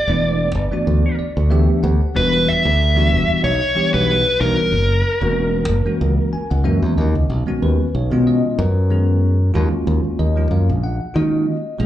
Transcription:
Already playing: lead electric guitar D5
0.08 fingered electric bass E1, tine electric piano E3 A3 B3 D4 E4
0.55 fingered electric bass G1
0.71 tine electric piano E3 A3 B3 D4 F#4, muted fingered electric bass stroke
0.87 fingered electric bass D2
1.19 tine electric piano D5, muted fingered electric bass stroke
1.37 fingered electric bass D2
1.50 tine electric piano E3 A3 B3 D4 G4 E5
1.83 fingered electric bass D2, tine electric piano F#5
2.02 muted fingered electric bass stroke
2.15 fingered electric bass E1, tine electric piano E3 G3 B3 D4 F#4, lead electric guitar B4
2.48 lead electric guitar E5
2.65 fingered electric bass D2
2.95 tine electric piano E3 G3 B3 D4 F#4
3.12 fingered electric bass E1
3.29 muted fingered electric bass stroke
3.44 fingered electric bass B1, lead electric guitar C#5
3.75 tine electric piano E3 G3 B3 D4 G4, muted fingered electric bass stroke
3.94 fingered electric bass B1, lead electric guitar B4
4.40 fingered electric bass B1, tine electric piano E3 G3 B3 D4 F#4, lead electric guitar A#4
4.58 muted fingered electric bass stroke
4.72 fingered electric bass F#1
5.21 fingered electric bass E1, tine electric piano E3 G#3 A#3 C#4 F#4
5.68 fingered electric bass F#1
5.85 tine electric piano E3 G#3 A#3 C#4 F#4, muted fingered electric bass stroke
6.01 fingered electric bass C#2
6.33 tine electric piano G#5, muted fingered electric bass stroke
6.51 fingered electric bass C#2, tine electric piano F#5
6.64 fingered electric bass F#2, tine electric piano E3 G#3 A#3 C#4 F#4 E5
6.82 fingered electric bass E2
6.98 fingered electric bass D#2, tine electric piano D#5
7.15 fingered electric bass C#2
7.30 fingered electric bass B1
7.46 tine electric piano D#3 G#3 B3 C#4 F#4
7.62 fingered electric bass D#2, tine electric piano B4
7.95 fingered electric bass B1, tine electric piano C#5
8.11 fingered electric bass B2, tine electric piano D#3 G#3 B3 C#4 F4
8.27 tine electric piano D#5
8.59 fingered electric bass F#2, tine electric piano B4
8.90 tine electric piano D#3 G#3 B3 C#4 G#4
9.54 fingered electric bass D#2, tine electric piano G#3 A#3 C#4 F4 F#4
9.72 muted fingered electric bass stroke
9.87 fingered electric bass D#2
10.04 muted fingered electric bass stroke
10.19 fingered electric bass D#2, tine electric piano D#5
10.36 tine electric piano F3 G#3 A#3 C#4 F4
10.51 fingered electric bass F#2, tine electric piano F5
10.69 fingered electric bass A#1
10.84 tine electric piano F#5
11.14 fingered electric bass D#3, tine electric piano G#3 A#3 C#4 F4 F#4 D#5
11.79 fingered electric bass A#1, tine electric piano F3 G#3 A#3 C#4 G#4

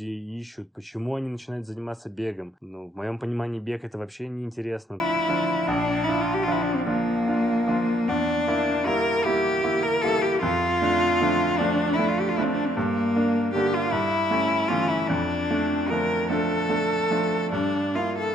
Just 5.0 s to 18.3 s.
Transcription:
Already playing: grand piano D2 F3 D4 F4, cello E4
5.28 grand piano F3 D4 F4
5.67 grand piano A#1, cello D4
6.04 cello E4
6.08 grand piano D4 F4
6.21 cello F4
6.34 cello G4
6.43 cello F4
6.48 grand piano F3 D4 F4, cello E4
6.62 cello D4
6.75 cello C4
6.86 grand piano F3 D4 F4, cello A#3
7.28 grand piano D4 F4
7.67 grand piano F3 D4 F4
8.08 grand piano E2, cello D4
8.47 grand piano A#3 E4
8.86 grand piano G3 A#3 E4, cello A#4
9.25 grand piano G3 A#3 E4, cello G4
9.63 grand piano A#3 E4
9.83 cello A#4
10.02 grand piano G3 A#3 E4, cello A4
10.21 cello G4
10.41 grand piano F2, cello F4
10.82 grand piano A3 D4
11.21 grand piano F3 A3 D4
11.58 grand piano F3 A3 D4, cello D4
11.93 cello E4
11.99 grand piano A3 D4
12.08 cello F4
12.20 cello G4
12.29 cello F4
12.37 grand piano F3 A3 D4, cello E4
12.45 cello C4
12.54 cello D4
12.65 cello C4
12.76 grand piano G2, cello A#3
13.16 grand piano A#3 D4
13.53 grand piano D3 A#3 D4, cello G4
13.74 cello F4
13.92 grand piano G2, cello E4
14.31 grand piano A3 C#4
14.68 grand piano E3 A3 C#4, cello F4
14.88 cello E4
15.07 grand piano F2, cello D4
15.50 grand piano A3 D4
15.89 grand piano F3 A3 D4, cello A#4
16.28 grand piano F3 A3 D4, cello A4
16.69 grand piano A3 D4
17.11 grand piano F3 A3 D4
17.51 grand piano G2, cello D4
17.95 grand piano A#3 E4, cello F4
18.18 cello A4

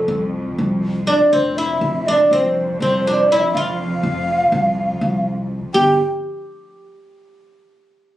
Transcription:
Already playing: cello section F2, oud A3, ney A4
0.08 upright bass C2
0.58 upright bass C2
1.07 oud D4, ney D5
1.32 upright bass F1, cello section F2, oud C4, ney C5 C#5
1.57 oud E4, ney E5
1.81 upright bass F1
2.07 oud D4, ney D5
2.24 ney D5
2.31 upright bass C2, oud C4, ney C5
2.80 upright bass C2, oud C4, ney C5
3.07 oud D4
3.29 oud E4, ney E5
3.54 upright bass F1, oud F4, ney F5
4.03 upright bass F1
4.52 upright bass C2
5.01 upright bass C2
5.74 upright bass G1, oud G4, ney G5

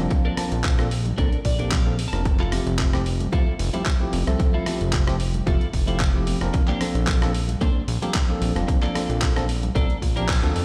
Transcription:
Already playing: tine electric piano F3 A#3
0.00 tine electric piano C4 D4
0.10 muted clean electric guitar stroke, kick, closed hi-hat
0.25 clean electric guitar D4 A4 A#4, high bongo
0.37 tine electric piano F3 A#3 C4 D4 A5, cross-stick, open hi-hat, high conga
0.52 analog synth bass A#1, closed hi-hat
0.64 kick, clap, closed hi-hat
0.79 tine electric piano F3 A#3 C4 D4 A4, muted clean electric guitar stroke, cross-stick, closed hi-hat, high conga
0.91 open hi-hat
1.05 closed hi-hat, high bongo, low conga
1.18 analog synth bass A#1, tine electric piano F3 A#3 C4 D4 A4, clean electric guitar D4 A4 A#4, kick, closed hi-hat, high conga
1.32 closed hi-hat
1.45 analog synth bass A#1, clean electric guitar D5, kick, open hi-hat
1.59 tine electric piano F3 A#3 C4 D4 G4, clean electric guitar D4 A4 A#4, closed hi-hat, high conga
1.71 clean electric guitar F5, kick, clap, closed hi-hat
1.86 tine electric piano F3 A#3 C4 D4 A4, muted clean electric guitar stroke
1.99 open hi-hat, high bongo, high conga
2.08 clean electric guitar A5
2.13 analog synth bass F1, tine electric piano F3 A#3 C4 D4 A#4, cross-stick, closed hi-hat
2.25 muted clean electric guitar stroke, kick, closed hi-hat
2.39 clean electric guitar E4 F4 A4, clap, high bongo
2.52 tine electric piano F3 A3 C4 G4 E5, cross-stick, open hi-hat, high conga
2.66 analog synth bass F1, closed hi-hat
2.79 kick, clap, closed hi-hat
2.93 tine electric piano F3 A3 C4 E4 G4, muted clean electric guitar stroke, cross-stick, closed hi-hat, high conga
3.06 open hi-hat
3.20 closed hi-hat, high bongo, low conga
3.32 tine electric piano F3 A3 C4 E4 G4, clean electric guitar E4 F4 A4, kick, closed hi-hat, high conga
3.59 analog synth bass F1, open hi-hat
3.73 tine electric piano F3 A3 C4 E4 G4, clean electric guitar E4 F4 A4, closed hi-hat, high conga, low conga
3.86 kick, clap, closed hi-hat
4.00 tine electric piano F3 A3 C4 E4 G4, muted clean electric guitar stroke
4.13 analog synth bass F1, open hi-hat, high conga
4.27 analog synth bass C2, tine electric piano F3 A3 C4 A4 E5, cross-stick, closed hi-hat, low conga
4.39 muted clean electric guitar stroke, kick, closed hi-hat
4.54 clean electric guitar E4 F4 A4, high bongo
4.66 tine electric piano F3 A3 C4 G4 E5, cross-stick, open hi-hat, high conga
4.81 analog synth bass F1, closed hi-hat
4.93 kick, clap, closed hi-hat
5.07 tine electric piano F3 A3 C4 E4 G4, muted clean electric guitar stroke, cross-stick, closed hi-hat, high conga
5.20 open hi-hat
5.34 closed hi-hat, high bongo, low conga
5.46 analog synth bass F1, tine electric piano F3 A3 C4 E4 G4, clean electric guitar E4 F4 A4, kick, closed hi-hat, high conga
5.61 closed hi-hat
5.73 analog synth bass F1, kick, open hi-hat
5.87 tine electric piano F3 A3 C4 E4 G4, clean electric guitar E4 F4 A4, closed hi-hat, high conga
6.00 kick, clap, closed hi-hat
6.14 tine electric piano F3 A3 C4 E4 G4, muted clean electric guitar stroke
6.26 open hi-hat, high bongo, high conga
6.41 analog synth bass F1, tine electric piano F3 A#3 C4 D4 A#4, cross-stick, closed hi-hat
6.54 muted clean electric guitar stroke, kick, closed hi-hat
6.67 clean electric guitar A#3 D4 G4, clap, high bongo
6.80 tine electric piano F3 A#3 C4 D4 A4, cross-stick, open hi-hat, high conga
6.95 analog synth bass A#1, closed hi-hat
7.07 kick, clap, closed hi-hat
7.22 tine electric piano F3 A#3 C4 D4 A4, muted clean electric guitar stroke, cross-stick, closed hi-hat, high conga
7.34 open hi-hat
7.48 closed hi-hat, high bongo, low conga
7.61 tine electric piano F3 A#3 C4 D4 A4, clean electric guitar A#3 D4 C5, kick, closed hi-hat, high conga
7.88 analog synth bass A#1, open hi-hat
8.02 tine electric piano F3 A#3 C4 D4 G4, clean electric guitar A#3 D4 A4, closed hi-hat, high conga, low conga
8.14 kick, clap, closed hi-hat
8.29 tine electric piano F3 A#3 C4 D4 A4, muted clean electric guitar stroke
8.41 analog synth bass A#1, open hi-hat, high conga
8.55 analog synth bass F1, tine electric piano F3 A#3 C4 D4, cross-stick, closed hi-hat, low conga
8.68 muted clean electric guitar stroke, kick, closed hi-hat
8.82 clean electric guitar A#3 D4 A4, clap, closed hi-hat, high bongo
8.94 tine electric piano F3 A#3 C4 D4 A4, cross-stick, open hi-hat, high conga
9.09 analog synth bass A#1, closed hi-hat
9.22 kick, clap, closed hi-hat
9.36 tine electric piano F3 A#3 C4 D4 A4, muted clean electric guitar stroke, cross-stick, closed hi-hat, high conga
9.49 open hi-hat
9.63 closed hi-hat, high bongo, low conga
9.75 analog synth bass A#1, tine electric piano F3 A#3 C4 D4 A4, clean electric guitar A#3 D4 A4, kick, closed hi-hat, high conga
9.90 closed hi-hat
10.02 analog synth bass A#1, kick, open hi-hat
10.16 tine electric piano F3 A#3 C4 D4 G4, clean electric guitar A#3 D4 A#4, closed hi-hat, high conga
10.29 kick, clap, closed hi-hat
10.43 analog synth bass D2, tine electric piano F3 A#3 C4 D4 A4, muted clean electric guitar stroke, closed hi-hat
10.55 analog synth bass F2, open hi-hat, high bongo, high conga

